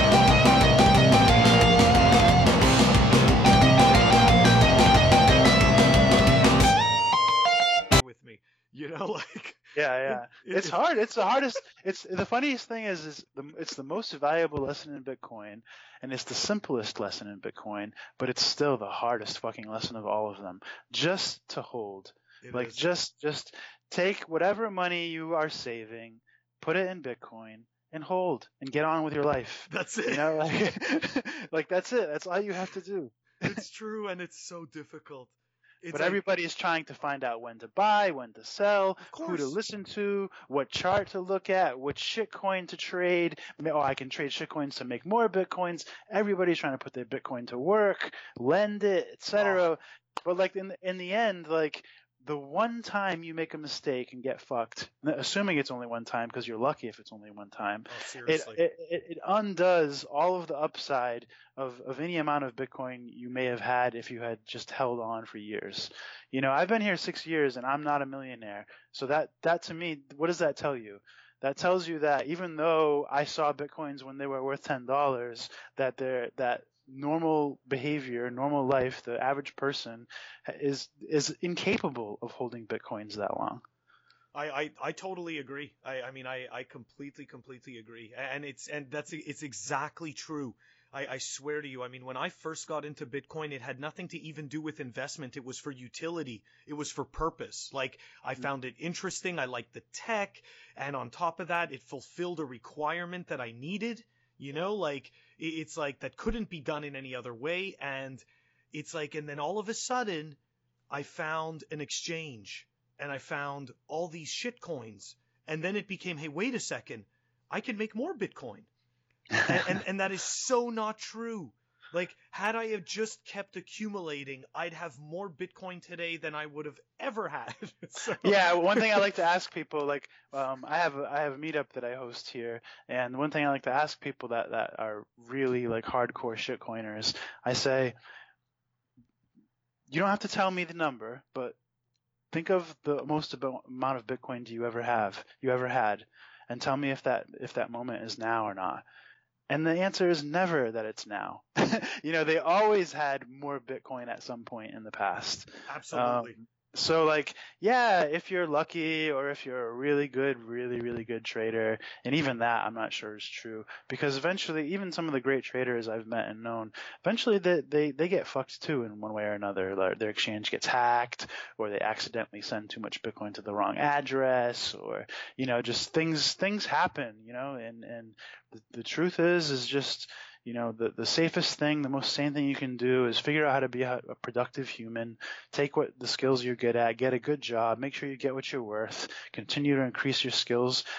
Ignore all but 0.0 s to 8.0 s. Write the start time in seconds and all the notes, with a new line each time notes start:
Already playing: C2 C3 G3 C4 D#5
0.11 C2 C3 G3 G5, snare
0.28 C2 C3 G3 D#5, kick, ride
0.45 C2 C3 G3 C4 G5, snare
0.61 C2 C3 G3 D#5, kick, ride
0.78 C2 C3 G3 G5, snare
0.86 kick
0.94 C3 G3 D#5, kick, ride
1.11 A1 C3 G3 C4 G5, snare
1.27 A#1 A#2 F3 A#3 F5, kick, ride
1.44 A#1 A#2 F3 A#3 F5, snare
1.61 A#1 A#2 F3, kick, ride
1.77 E1 A#2 F3, snare
1.94 F1 F2 C3 F3, kick, ride
2.10 C2 F2 C3 F3, snare
2.20 kick
2.27 F1 F2 C3, kick, ride
2.44 C2 F2 C3, snare
2.59 C2 C3 G3 C4, kick, crash
2.77 C2 C3 G3, snare
2.94 C2 C3 G3, kick, ride
3.10 C2 C3 G3 C4, snare
3.27 C2 C3 G3, kick, ride
3.44 C2 C3 G3 G5, snare
3.53 kick
3.61 C3 G3 D#5, kick, ride
3.78 C2 C3 G3 C4 G5, snare
3.94 A#1 A#2 F3 A#3 F5, kick, ride
4.11 A#1 A#2 F3 A#3 G5, snare
4.28 A#1 A#2 F3 F5, kick, ride
4.44 A#1 A#2 F3 G5, snare
4.61 F1 F2 C3 F3 D#5, kick, ride
4.78 C2 F2 C3 F3 G5, snare
4.86 kick
4.95 F1 F2 C3 D#5, kick, ride
5.11 D2 F2 C3 G5, snare
5.28 C2 C3 G3 C4 D#5, kick, ride
5.44 C2 C3 G3 E5, snare
5.61 C2 C3 G3, kick, ride
5.78 C2 C3 G3 C4, snare
5.93 C2 C3 G3, kick, ride
6.09 C2 C3 G3, snare
6.19 kick
6.27 C3 G3, kick, ride
6.42 C2 C3 G3 C4, snare
6.60 G5, kick, crash
6.81 A#5
7.13 C6
7.29 C6
7.45 F5
7.60 F5
7.91 C2 C3 G3 C4 E4 E5, kick, crash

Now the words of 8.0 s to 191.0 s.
with me. You know, like yeah, yeah. It, it's hard. It's the hardest. It's the funniest thing is, is the, it's the most valuable lesson in Bitcoin, and it's the simplest lesson in Bitcoin, but it's still the hardest fucking lesson of all of them. Just to hold, it like is. just just take whatever money you are saving, put it in Bitcoin, and hold, and get on with your life. That's it. You know, like, like that's it. That's all you have to do. it's true, and it's so difficult. It's but like, everybody is trying to find out when to buy, when to sell, who to listen to, what chart to look at, which shitcoin to trade. Oh, I can trade shitcoins to make more bitcoins. Everybody's trying to put their bitcoin to work, lend it, etc. Oh. But like in the, in the end, like the one time you make a mistake and get fucked, assuming it's only one time because you're lucky if it's only one time, oh, it, it, it, undoes all of the upside of, of any amount of Bitcoin you may have had if you had just held on for years. You know, I've been here six years and I'm not a millionaire. So that, that to me, what does that tell you? That tells you that even though I saw Bitcoins when they were worth $10, that they're, that normal behavior, normal life, the average person is is incapable of holding bitcoins that long. I, I, I totally agree. I, I mean, I, I completely, completely agree. And it's, and that's, it's exactly true. I, I swear to you. I mean, when I first got into Bitcoin, it had nothing to even do with investment. It was for utility. It was for purpose. Like, I mm. found it interesting. I liked the tech. And on top of that, it fulfilled a requirement that I needed. You know, like it's like that couldn't be done in any other way. And it's like, and then all of a sudden, I found an exchange and I found all these shit coins. And then it became, hey, wait a second, I can make more Bitcoin. and, and, and that is so not true. Like, had I have just kept accumulating, I'd have more Bitcoin today than I would have ever had. so. Yeah, one thing I like to ask people, like, um, I have a, I have a meetup that I host here, and one thing I like to ask people that that are really like hardcore shitcoiners, I say, you don't have to tell me the number, but think of the most amount of Bitcoin do you ever have, you ever had, and tell me if that if that moment is now or not. And the answer is never that it's now. you know, they always had more Bitcoin at some point in the past. Absolutely. Um, so like, yeah, if you're lucky or if you're a really good, really, really good trader, and even that I'm not sure is true because eventually even some of the great traders I've met and known, eventually they, they, they get fucked too in one way or another. Like their exchange gets hacked or they accidentally send too much Bitcoin to the wrong address or, you know, just things, things happen, you know, and, and the, the truth is, is just, you know, the, the safest thing, the most sane thing you can do is figure out how to be a, a productive human, take what the skills you're good at, get a good job, make sure you get what you're worth, continue to increase your skills